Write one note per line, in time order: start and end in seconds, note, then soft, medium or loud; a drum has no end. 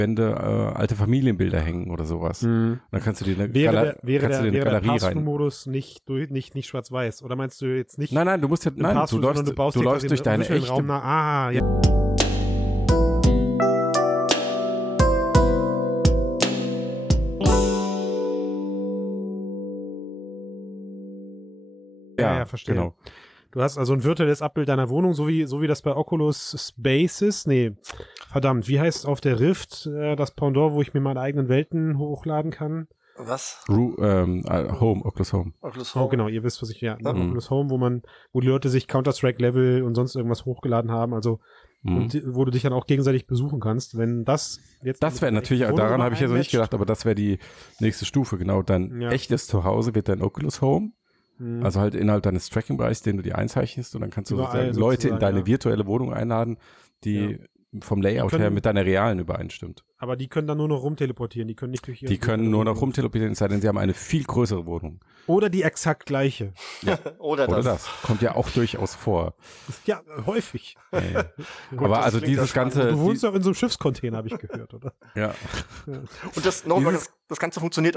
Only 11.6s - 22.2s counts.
11.60 12.86 G1 loud
11.60 13.26 F#3 medium
11.60 13.26 A3 medium
11.60 13.26 B3 medium
11.60 12.51 D4 medium
11.60 13.26 F#4 medium
11.60 13.27 A4 medium
11.60 12.89 B4 medium
11.60 13.26 D5 medium
11.60 13.26 F#5 loud
11.60 13.26 G5 loud
11.84 kick loud
11.84 closed hi-hat medium
12.18 snare loud
12.18 closed hi-hat medium
12.89 13.21 A#1 medium
12.89 13.56 E4 medium
12.89 13.55 B4 medium
12.89 kick medium
12.89 closed hi-hat medium
13.24 14.26 C3 medium
13.24 14.26 G3 medium
13.24 14.27 B3 medium
13.24 kick loud
13.24 closed hi-hat medium
13.60 13.93 G4 medium
13.60 13.96 E5 loud
13.94 14.62 F#4 medium
13.94 14.61 D5 loud
13.94 closed hi-hat loud
14.29 snare loud
14.29 closed hi-hat medium
14.99 15.34 E4 medium
14.99 15.36 C5 loud
14.99 kick loud
14.99 closed hi-hat medium
15.35 16.36 C3 medium
15.35 16.37 G3 soft
15.35 16.37 B3 medium
15.35 17.07 E4 medium
15.35 17.06 B4 loud
15.35 kick loud
15.35 closed hi-hat medium
16.05 kick loud
16.05 closed hi-hat medium
16.41 16.72 C3 medium
16.41 16.72 G3 soft
16.41 16.73 B3 medium
16.41 snare loud
16.41 closed hi-hat medium
17.10 kick loud
17.10 closed hi-hat medium
17.41 20.52 G3 medium
17.41 20.55 D4 medium
17.46 20.58 F#4 medium
17.46 20.60 A4 medium
17.46 kick medium
17.46 crash medium
17.52 20.63 B4 medium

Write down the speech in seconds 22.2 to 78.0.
ja, ja, verstehe. Genau. Du hast also ein virtuelles Abbild deiner Wohnung, so wie, so wie das bei Oculus Spaces, nee, verdammt, wie heißt auf der Rift äh, das Pendant, wo ich mir meine eigenen Welten hochladen kann? Was? Ru ähm, äh, Home, Oculus Home. Oculus Oh, Home. genau, ihr wisst, was ich, ja, Ja. Oculus Home, wo man, wo die Leute sich Counter-Strike-Level und sonst irgendwas hochgeladen haben, also, Mhm. und wo du dich dann auch gegenseitig besuchen kannst, wenn das jetzt. Das wäre natürlich, daran habe ich ja so nicht gedacht, aber das wäre die nächste Stufe, genau. Dein Ja. echtes Zuhause wird dein Oculus Home. Mhm. Also halt innerhalb deines Tracking-Bereichs, den du dir einzeichnest und dann kannst du Überall sozusagen Leute in deine ja. virtuelle Wohnung einladen, die vom Layout können- her mit deiner realen übereinstimmt. Aber die können dann nur noch rumteleportieren, die können nicht durch ihre Die können nur noch rumteleportieren, es sei denn, sie haben eine viel größere Wohnung. Oder die exakt gleiche. Oder, Oder das. das. Kommt ja auch durchaus vor. Ja, häufig. Gut, aber also ja dieses ganze, Du wohnst ja in so einem Schiffscontainer, habe ich gehört, oder? ja, Und das, noch, Dieses- das, das Ganze funktioniert